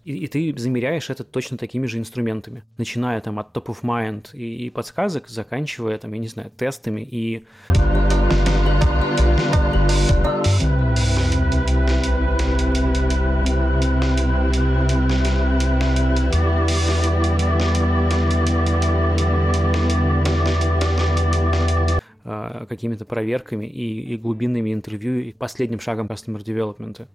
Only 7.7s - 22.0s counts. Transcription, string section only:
Already playing: G3
7.75 D3 B3 F4
10.60 C3 G3 E4 B4
13.46 C4
16.32 D3 B3

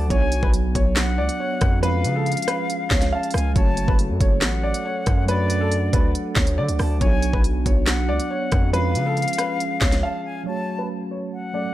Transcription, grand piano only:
0.10 C#5
0.43 B4
0.75 C#5
1.18 D5
1.40 C#5
1.83 B4
2.16 A4
2.48 B4
2.91 C#5
3.12 F5
3.56 C#5
3.88 B4
4.21 C#5
4.63 D5
4.85 C#5
5.29 B4
5.61 A4
5.93 B4
6.37 C#5
6.58 D5
7.01 C#5
7.33 B4
7.66 C#5
8.09 D5
8.31 C#5
8.73 B4
9.06 A4
9.38 B4
9.81 C#5
10.03 F5
10.46 C#5
10.79 B4
11.11 C#5
11.54 D5

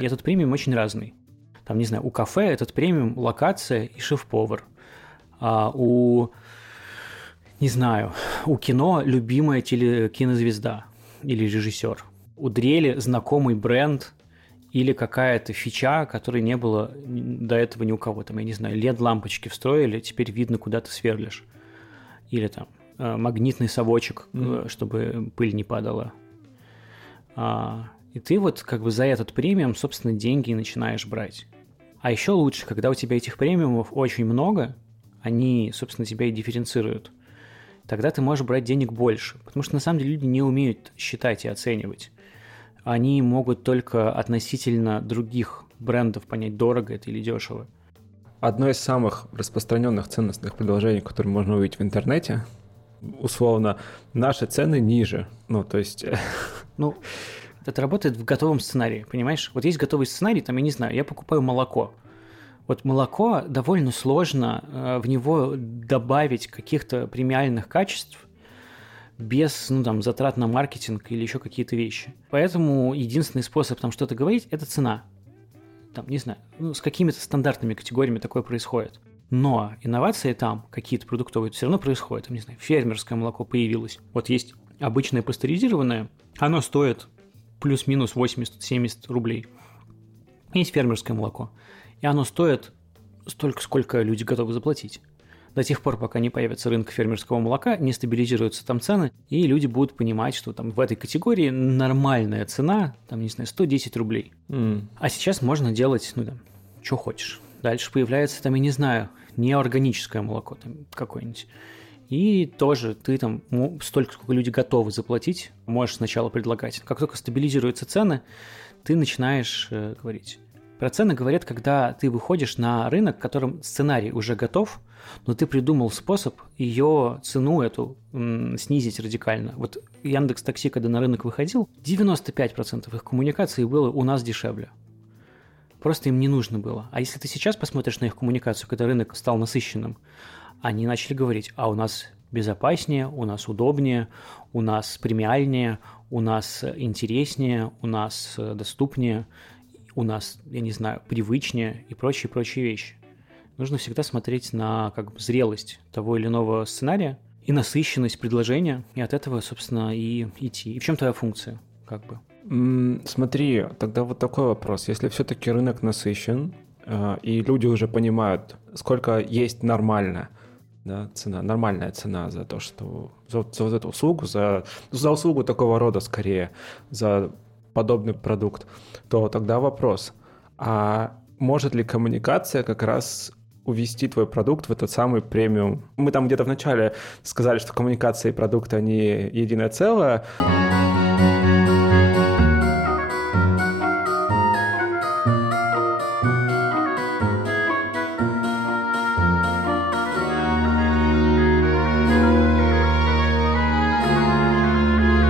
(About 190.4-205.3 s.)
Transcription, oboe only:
190.48 C#5
190.71 B4
190.95 A#4
191.18 B4
191.43 C#5
191.68 A#4
191.91 G#4
192.15 F#4
192.39 F#5
192.62 F5
192.86 D#5
192.98 C#5
193.09 B4
193.34 A#4
193.59 F#5
193.82 F5
194.06 D#5
194.30 A#5
194.55 G#5
194.79 F#5
194.92 F5
195.03 D#5
195.27 D5
195.52 F5
195.74 D#5
195.99 D5
196.24 F#5
196.48 F5
196.72 D#5
196.86 C#5
196.98 B4
197.21 A#4
197.46 G#4
197.70 C#5
197.95 B4
198.19 A#4
199.67 D5
199.93 A#4
200.05 B4
200.16 A#4
200.29 G#4
200.40 F#4
200.65 A#4
200.78 G#4
200.89 F#4
201.14 A#4
201.37 G#4
201.61 F#4
201.74 F4
201.86 F#4
202.10 G#4
202.23 A#4
202.34 B4
202.59 A#4
202.71 G#4
202.83 A#4
203.07 B4
203.19 C#5
203.44 D#5
203.55 B4
203.79 G#4
203.92 A#4
204.04 G#4
204.16 F#4
204.27 F4
204.51 G#4
204.64 F#4
204.75 F4
204.99 G#4
205.22 F#4

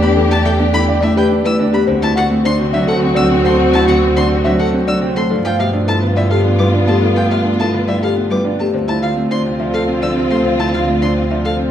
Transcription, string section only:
Already playing: D4 G4
1.88 C4 F#4
5.31 B3 F4
8.74 C4 F4

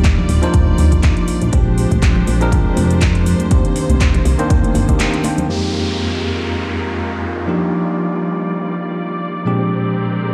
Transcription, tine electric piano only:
Already playing: F3 A#3 D4 D#4 G4
0.42 F3 A#3 D4 D#4 C5
1.53 F3 G#3 C4 D4 G4
2.40 F3 G#3 C4 D4 A#4
3.50 D#3 A#3 C4 D4 G4
4.39 D#3 A#3 C4 D4 C5
4.88 D#3 A#3 C4 D4 G4
5.24 D#3 A#3 C4 D4 C5
5.48 F2 G#3 A#3 C4 D#4 G4
7.47 F3 A#3 D4 D#4 G4
9.45 A#2 F3 G#3 C4 D4 G4

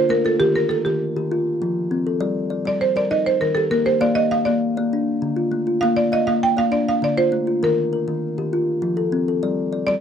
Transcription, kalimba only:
Already playing: F4
0.09 A3
0.25 F4
0.40 D#3 A#4
0.71 A#4
0.86 D#3
1.16 D#3 G4
1.31 F4
1.62 F3
1.91 C4
2.07 A4
2.21 G3 D5
2.50 D5
2.65 G3
2.96 G3 A#4
3.11 D#4
3.41 D#3
3.57 G4
3.71 A#3
3.86 G4
4.01 A#3 F5
4.32 F5
4.46 A#3
4.77 A#3 D5
4.93 D4
5.22 D3
5.36 F4
5.51 A3
5.67 F4
5.83 A#3 F5
6.12 F5
6.27 A#3
6.57 A#3 D5
6.72 D4
7.02 D3
7.17 F4
7.32 A3
7.47 F4
7.63 D#3 A#4
7.93 A#4
8.08 D#3
8.38 D#3 G4
8.53 F4
8.82 F3
8.97 A4
9.12 C4
9.28 A4
9.43 G3 D5
9.73 D5
9.88 G3

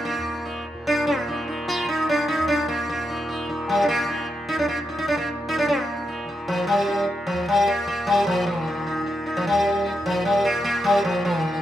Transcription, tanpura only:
Already playing: D#2 A#2 D#3
0.18 D#2
0.74 A#2
1.28 D#3
1.83 D#3
2.38 D#2
2.93 A#2
3.48 D#3
4.02 D#3
4.56 D#2
5.11 A#2
5.68 A#2
6.24 D#3
6.78 D#3
7.32 D#2
7.86 A#2
8.41 D#3
8.95 D#3
9.50 D#2
10.02 A#2
10.57 D#3
11.09 D#3

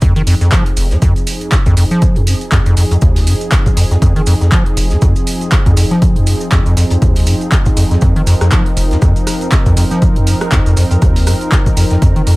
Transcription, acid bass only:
0.02 F2
0.16 D#3
0.27 F2
0.41 F2
0.52 F3
0.77 F1
0.91 F2
1.02 F2
1.66 F2
1.77 F2
1.91 F3
2.16 F2
2.27 F#2
2.52 F2
2.66 F2
2.77 F2
2.91 F2
3.02 D#2
3.27 F#2
3.77 F2
3.91 F2
4.02 F2
4.16 D#3
4.27 F2
4.41 F2
4.52 F3
4.77 F1
4.91 F2
5.02 F2
5.66 F2
5.77 F2
5.91 F3
6.16 F2
6.27 F#2
6.52 F2
6.66 F2
6.77 F2
6.91 F2
7.02 D#2
7.27 F#2
7.77 F2
7.91 F2
8.02 F2
8.16 D#3
8.27 F2
8.41 F2
8.52 F3
8.77 F1
8.91 F2
9.02 F2
9.66 F2
9.77 F2
9.91 F3
10.16 F2
10.27 F#2
10.52 F2
10.66 F2
10.77 F2
10.91 F2
11.02 D#2
11.27 F#2
11.77 F2
11.91 F2
12.02 F2
12.16 D#3
12.27 F2

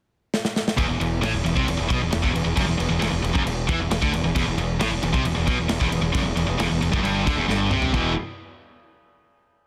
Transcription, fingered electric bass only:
0.79 E1
0.89 E1
1.00 E1
1.23 A1
1.34 E1
1.45 E1
1.57 C2
1.67 E1
1.79 E1
1.90 B1
2.02 E1
2.14 E1
2.24 E1
2.35 E1
2.45 E1
2.57 F#1
2.68 E1
2.80 E1
2.90 E1
3.02 E1
3.13 E1
3.23 E1
3.35 F#1
3.46 E1
3.69 E2
3.80 E1
3.91 E1
4.03 D2
4.13 E1
4.24 E1
4.36 E1
4.47 E1
4.57 E1
4.81 A1
4.91 E1
5.02 E1
5.14 C2
5.25 E1
5.37 E1
5.48 B1
5.59 E1
5.70 E1
5.81 E1
5.92 E1
6.01 E1
6.15 F#1
6.25 E1
6.37 E1
6.48 E1
6.60 E1
6.72 E1
6.83 E1
6.93 F#1
7.04 G1
7.27 D2
7.36 E1
7.48 G1
7.70 C2
7.94 E1

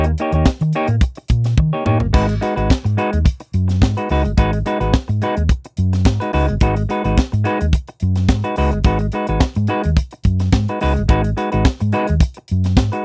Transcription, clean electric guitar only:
Already playing: A#3
0.07 muted clean electric guitar stroke
0.20 A#3 D#4 G4 C#5
0.34 A#3 D#4 G4 C#5
0.62 muted clean electric guitar stroke
0.75 A#3 D#4 G4 C#5
0.89 muted clean electric guitar stroke
1.02 muted clean electric guitar stroke
1.17 muted clean electric guitar stroke
1.46 muted clean electric guitar stroke
1.58 muted clean electric guitar stroke
1.73 A#3 D#4 G4 C#5
1.85 A#3 D#4 G4 C#5
2.01 muted clean electric guitar stroke
2.13 G#3 D#4 F#4 B4
2.29 muted clean electric guitar stroke
2.41 G#3 D#4 F#4 B4
2.56 G#3 D#4 F#4 B4
2.85 muted clean electric guitar stroke
2.97 G#3 D#4 F#4 B4
3.13 muted clean electric guitar stroke
3.25 muted clean electric guitar stroke
3.40 muted clean electric guitar stroke
3.68 muted clean electric guitar stroke
3.82 muted clean electric guitar stroke
3.97 G#3 D#4 F#4 B4
4.11 G#3 D#4 F#4 B4
4.25 muted clean electric guitar stroke
4.37 G#3 D#4 F#4 B4
4.53 muted clean electric guitar stroke
4.66 G#3 D#4 F#4 B4
4.80 G#3 D#4 F#4 B4
5.08 muted clean electric guitar stroke
5.22 G#3 D#4 F#4 B4
5.37 muted clean electric guitar stroke
5.51 muted clean electric guitar stroke
5.66 muted clean electric guitar stroke
5.93 muted clean electric guitar stroke
6.06 muted clean electric guitar stroke
6.20 G#3 D#4 F#4 B4
6.33 G#3 D#4 F#4 B4
6.48 muted clean electric guitar stroke
6.62 G#3 D#4 F#4 B4
6.77 muted clean electric guitar stroke
6.89 G#3 D#4 F#4 B4
7.04 G#3 D#4 F#4 B4
7.32 muted clean electric guitar stroke
7.44 G#3 D#4 F#4 B4
7.61 muted clean electric guitar stroke
7.74 muted clean electric guitar stroke
7.89 muted clean electric guitar stroke
8.16 muted clean electric guitar stroke
8.29 muted clean electric guitar stroke
8.44 G#3 D#4 F#4 B4
8.57 G#3 D#4 F#4 B4
8.73 muted clean electric guitar stroke
8.85 G#3 D#4 F#4 B4
9.01 muted clean electric guitar stroke
9.13 G#3 D#4 F#4 B4
9.29 G#3 D#4 F#4 B4
9.56 muted clean electric guitar stroke
9.68 G#3 D#4 F#4 B4
9.84 muted clean electric guitar stroke
9.97 muted clean electric guitar stroke
10.13 muted clean electric guitar stroke
10.40 muted clean electric guitar stroke
10.54 muted clean electric guitar stroke
10.69 G#3 D#4 F#4 B4
10.81 G#3 D#4 F#4 B4
10.95 muted clean electric guitar stroke
11.09 G#3 D#4 F#4 B4
11.24 muted clean electric guitar stroke
11.37 G#3 D#4 F#4 B4
11.52 G#3 D#4 F#4 B4
11.80 muted clean electric guitar stroke
11.93 G#3 D#4 F#4 B4
12.09 muted clean electric guitar stroke
12.22 muted clean electric guitar stroke
12.37 muted clean electric guitar stroke
12.66 muted clean electric guitar stroke
12.78 muted clean electric guitar stroke
12.92 G#3 D#4 F#4 B4

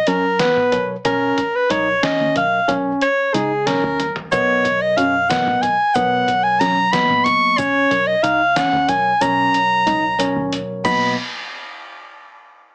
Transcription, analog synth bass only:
0.07 F#2
0.56 A#1
1.05 B1
1.70 C#2
2.20 D#2
2.69 B1
3.34 C#2
3.83 D#2
4.32 B1
4.98 F#2
5.47 A#1
5.96 B1
6.60 F#2
7.09 A#1
7.59 B1
8.23 C#2
8.73 D#2
9.21 B1
9.87 C#2
10.36 D#2
10.85 B1

